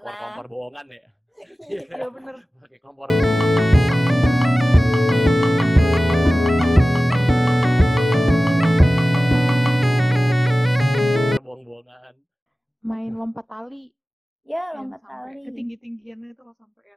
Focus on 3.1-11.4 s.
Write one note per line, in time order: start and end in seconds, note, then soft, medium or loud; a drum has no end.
3.10 3.79 A2 medium
3.10 3.22 E3 soft
3.10 3.23 A3 soft
3.10 4.09 B3 soft
3.10 3.23 C#4 soft
3.10 5.19 E4 soft
3.10 3.20 B4 medium
3.20 3.56 E3 medium
3.20 3.57 A3 medium
3.20 3.58 C#4 medium
3.20 3.59 A4 medium
3.20 3.24 C#5 medium
3.20 bodhran medium
3.41 bodhran medium
3.57 3.79 E3 soft
3.57 5.09 A3 soft
3.57 4.15 C#4 medium
3.57 3.74 F#4 medium
3.57 bodhran medium
3.73 4.80 B2 medium
3.73 3.89 G#4 loud
3.73 bodhran medium
3.89 3.93 C#5 medium
3.89 bodhran medium
3.93 4.10 B4 medium
4.07 4.23 F#3 soft
4.07 4.24 B3 soft
4.07 4.25 D4 medium
4.07 4.26 D5 medium
4.07 bodhran medium
4.23 4.59 F#3 medium
4.23 4.60 B3 medium
4.23 4.60 D4 medium
4.23 4.45 C#5 loud
4.23 bodhran medium
4.42 4.56 E5 medium
4.42 bodhran medium
4.56 4.80 F#3 medium
4.56 6.10 B3 soft
4.56 4.61 F#5 medium
4.60 5.16 D4 medium
4.60 4.78 D5 medium
4.74 5.82 A2 medium
4.74 5.12 C#5 loud
4.74 bodhran medium
4.94 bodhran medium
5.09 5.23 E3 medium
5.09 5.25 A3 soft
5.09 5.27 C#4 medium
5.09 5.27 B4 loud
5.09 bodhran medium
5.23 5.59 E3 medium
5.23 5.61 A3 medium
5.23 bodhran medium
5.27 5.61 C#4 medium
5.27 5.59 A4 medium
5.43 bodhran medium
5.59 5.82 E3 soft
5.59 6.16 A3 soft
5.59 7.18 C#4 medium
5.59 5.79 F#4 medium
5.59 5.62 B4 medium
5.59 bodhran medium
5.76 6.83 E2 medium
5.76 5.97 G#4 medium
5.76 bodhran medium
5.94 6.14 B4 medium
5.94 bodhran medium
6.09 6.23 E3 medium
6.09 6.23 G#3 soft
6.09 6.25 B3 medium
6.09 bodhran medium
6.14 6.31 D5 medium
6.24 6.58 E3 medium
6.24 6.58 G#3 medium
6.24 6.60 B3 medium
6.24 bodhran medium
6.31 6.49 C#5 medium
6.46 6.59 E5 medium
6.46 bodhran medium
6.59 6.83 E3 soft
6.59 6.83 G#3 soft
6.59 7.11 B3 medium
6.59 6.76 D5 medium
6.59 6.63 F#5 medium
6.59 bodhran medium
6.76 7.84 B2 medium
6.76 7.11 C#5 loud
6.76 6.80 E5 loud
6.76 bodhran loud
6.96 bodhran medium
7.11 7.27 F#3 soft
7.11 7.28 B3 soft
7.11 7.29 D4 soft
7.11 7.15 E5 medium
7.11 bodhran medium
7.15 7.30 B4 medium
7.28 7.61 F#3 medium
7.28 7.62 B3 medium
7.28 7.63 D4 medium
7.28 7.65 A4 medium
7.28 bodhran medium
7.47 bodhran medium
7.62 7.84 F#3 medium
7.62 9.15 B3 soft
7.62 8.20 D4 medium
7.62 7.81 F#4 medium
7.62 bodhran medium
7.79 8.85 A2 medium
7.79 7.98 A4 medium
7.79 bodhran medium
7.97 8.14 B4 medium
7.97 bodhran medium
8.12 8.28 E3 medium
8.12 8.30 A3 soft
8.12 8.31 C#4 medium
8.12 8.30 D5 medium
8.12 bodhran medium
8.28 8.62 E3 medium
8.28 8.63 A3 medium
8.28 8.64 C#4 medium
8.28 8.60 C#5 loud
8.28 bodhran medium
8.47 bodhran medium
8.60 8.85 E3 soft
8.60 11.04 A3 soft
8.60 9.21 C#4 medium
8.60 8.65 E5 medium
8.60 bodhran medium
8.65 8.79 A4 medium
8.79 9.80 B2 medium
8.79 9.83 B4 medium
8.79 8.83 C#5 medium
8.79 bodhran loud
8.98 bodhran medium
9.15 9.30 F#3 soft
9.15 9.32 B3 soft
9.15 9.33 D4 medium
9.15 bodhran medium
9.31 9.64 F#3 medium
9.31 9.65 B3 medium
9.31 9.66 D4 medium
9.31 bodhran medium
9.49 bodhran medium
9.65 9.86 F#3 soft
9.65 11.37 B3 soft
9.65 10.13 D4 soft
9.65 bodhran medium
9.82 10.87 B2 medium
9.82 10.00 G#4 medium
9.98 10.28 F#3 medium
9.98 10.11 F#4 medium
10.11 10.47 D4 soft
10.11 10.16 B4 medium
10.16 10.32 G#4 medium
10.29 10.62 F#3 medium
10.29 10.46 F#4 medium
10.46 10.86 D4 medium
10.46 10.66 A4 medium
10.46 10.50 B4 medium
10.63 10.87 F#3 medium
10.63 10.76 B4 loud
10.76 10.80 C#5 medium
10.80 11.37 C#3 medium
10.80 10.95 G#4 medium
10.95 11.29 G#3 medium
10.95 11.16 G#4 medium
10.95 10.98 B4 medium
11.15 11.37 E4 medium
11.15 11.32 A4 medium
11.31 11.37 G#3 medium
11.31 11.37 B4 medium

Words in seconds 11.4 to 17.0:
bohong-bohongan. Main lompat tali. Ya, lompat tali. Ketinggi-tinggiannya itu loh sampai